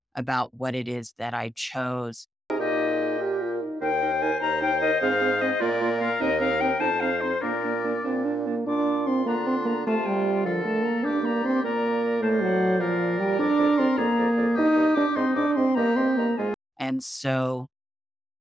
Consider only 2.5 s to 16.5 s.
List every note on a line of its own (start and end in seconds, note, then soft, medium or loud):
2.50 2.61 G#4 medium
2.59 3.60 A#2 medium
2.59 3.20 D#4 medium
2.59 2.89 G4 medium
2.59 3.51 G4 medium
2.59 3.20 D#5 loud
2.89 3.21 G#4 medium
3.20 3.43 G4 medium
3.20 3.62 A#4 medium
3.41 3.63 F4 medium
3.62 3.82 D#4 medium
3.81 4.36 D#2 medium
3.81 3.91 D#4 medium
3.81 3.90 A#4 medium
3.81 5.62 C5 loud
3.81 4.23 G5 loud
4.02 4.11 D#4 medium
4.02 4.11 A#4 medium
4.22 4.31 D#4 medium
4.22 4.31 A#4 medium
4.22 4.41 G#5 loud
4.41 4.95 D#2 loud
4.41 4.51 D#4 medium
4.41 4.52 A#4 medium
4.41 4.61 A#5 loud
4.62 4.71 D#4 medium
4.62 4.72 A#4 medium
4.62 4.80 G5 loud
4.81 4.91 D#4 medium
4.81 4.91 A#4 medium
4.81 5.01 D#5 loud
5.01 5.54 G#2 loud
5.01 5.11 C4 medium
5.01 5.11 G#4 medium
5.01 5.43 F5 loud
5.21 5.30 C4 medium
5.21 5.30 G#4 medium
5.41 5.51 C4 medium
5.41 5.50 G#4 medium
5.41 5.62 D#5 loud
5.60 6.14 A#2 loud
5.60 5.70 A#3 medium
5.60 5.70 F4 medium
5.60 6.79 A#4 medium
5.60 5.99 D5 loud
5.81 5.90 A#3 medium
5.81 5.90 F4 medium
6.00 6.09 A#3 medium
6.00 6.10 F4 medium
6.00 6.23 F5 loud
6.20 6.74 D#2 loud
6.20 6.29 C4 medium
6.20 6.29 D#4 medium
6.20 6.40 D#5 loud
6.40 6.49 C4 medium
6.40 6.50 D#4 medium
6.40 6.62 F5 loud
6.60 6.70 C4 medium
6.60 6.69 D#4 medium
6.60 6.82 G5 loud
6.79 7.36 F2 loud
6.79 6.90 C4 medium
6.79 6.89 D#4 medium
6.79 7.43 C5 loud
6.79 7.01 A5 loud
7.00 7.11 C4 medium
7.00 7.10 D#4 medium
7.00 7.22 F5 loud
7.21 7.32 C4 medium
7.21 7.31 D#4 medium
7.21 7.42 C5 loud
7.41 7.98 A#2 loud
7.41 7.52 A#3 medium
7.41 7.52 D4 medium
7.41 8.04 A#4 loud
7.41 8.36 D5 medium
7.63 7.73 A#3 medium
7.63 7.73 D4 medium
7.84 7.94 A#3 medium
7.84 7.94 D4 medium
8.04 8.60 A#2 medium
8.04 8.26 C4 medium
8.04 8.14 D4 medium
8.25 8.34 D4 medium
8.25 8.48 D4 medium
8.46 8.66 A#3 medium
8.46 8.55 D4 medium
8.67 9.28 A#2 medium
8.67 9.09 D4 loud
8.67 9.23 F4 medium
8.67 9.08 D6 medium
9.07 9.25 C4 loud
9.07 9.29 C6 medium
9.26 9.86 D3 medium
9.26 9.35 A#3 medium
9.26 9.83 D4 medium
9.26 9.85 F4 medium
9.26 9.48 A#5 medium
9.46 9.56 C4 medium
9.46 9.67 C6 medium
9.65 9.74 A#3 medium
9.65 9.86 A#5 medium
9.86 10.46 C3 medium
9.86 9.95 A3 loud
9.86 10.47 F4 medium
9.86 10.45 F4 medium
9.86 10.07 A5 medium
10.05 10.47 G3 loud
10.05 10.44 G5 medium
10.45 10.89 D3 medium
10.45 10.64 F3 medium
10.45 11.06 A4 medium
10.45 11.07 A#4 medium
10.45 10.51 F5 medium
10.64 10.84 A3 medium
10.64 10.86 A5 medium
10.83 11.05 A#3 loud
10.83 11.04 A#5 medium
11.03 11.63 G2 medium
11.03 11.22 D4 loud
11.03 11.63 G4 medium
11.03 11.64 D5 medium
11.03 11.27 D6 medium
11.23 11.43 A#3 medium
11.23 11.46 A#5 medium
11.44 11.63 C4 loud
11.44 11.63 C6 medium
11.64 12.21 A#2 medium
11.64 12.22 A#3 medium
11.64 12.21 A#4 medium
11.64 12.21 D5 medium
11.64 12.21 A#5 medium
12.21 12.81 A2 medium
12.21 12.43 A3 loud
12.21 12.82 C5 medium
12.21 12.79 D5 medium
12.21 12.28 A5 medium
12.42 12.82 F#3 loud
12.42 12.79 F#5 medium
12.79 13.38 A#2 medium
12.79 13.21 F3 loud
12.79 14.00 A#4 medium
12.79 13.38 D5 medium
12.79 13.18 F5 medium
13.19 13.38 G3 loud
13.19 13.41 G5 medium
13.39 13.48 F2 medium
13.39 13.81 D4 loud
13.39 13.49 D5 medium
13.39 13.79 D6 loud
13.59 13.68 F2 medium
13.59 13.68 D5 medium
13.78 13.88 F2 medium
13.78 13.99 C4 loud
13.78 13.87 D5 medium
13.78 13.98 C6 medium
13.97 14.06 F2 medium
13.97 14.57 A#3 loud
13.97 14.57 G#4 medium
13.97 14.08 D5 medium
13.97 14.29 A#5 loud
14.18 14.27 F2 medium
14.18 14.28 D5 medium
14.37 14.47 F2 medium
14.37 14.46 D5 medium
14.55 14.66 G2 medium
14.55 14.96 D#4 loud
14.55 15.18 G4 medium
14.55 14.66 D#5 medium
14.55 14.96 D#6 loud
14.76 14.85 G2 medium
14.76 14.86 D#5 medium
14.95 15.05 G2 medium
14.95 15.06 D4 loud
14.95 15.06 D#5 medium
14.95 15.17 D6 loud
15.15 15.25 G#2 medium
15.15 15.36 C4 loud
15.15 15.56 D#4 medium
15.15 15.25 D#5 medium
15.15 15.34 C6 loud
15.35 15.45 G#2 medium
15.35 15.58 D4 loud
15.35 15.46 D#5 medium
15.35 15.54 D6 loud
15.54 15.66 G#2 medium
15.54 15.78 C4 loud
15.54 15.66 D#5 medium
15.54 15.76 C6 loud
15.74 15.86 G2 medium
15.74 15.98 A#3 loud
15.74 16.34 G4 medium
15.74 15.86 D#5 medium
15.74 15.97 A#5 loud
15.96 16.06 G2 medium
15.96 16.19 C4 loud
15.96 16.07 D#5 medium
15.96 16.16 C6 medium
16.17 16.27 G2 medium
16.17 16.38 A#3 loud
16.17 16.27 D#5 medium
16.17 16.39 A#5 medium
16.37 16.48 G#2 medium
16.37 16.54 G#3 medium
16.37 16.54 F4 medium
16.37 16.48 D#5 medium
16.37 16.54 G#5 medium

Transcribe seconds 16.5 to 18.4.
And so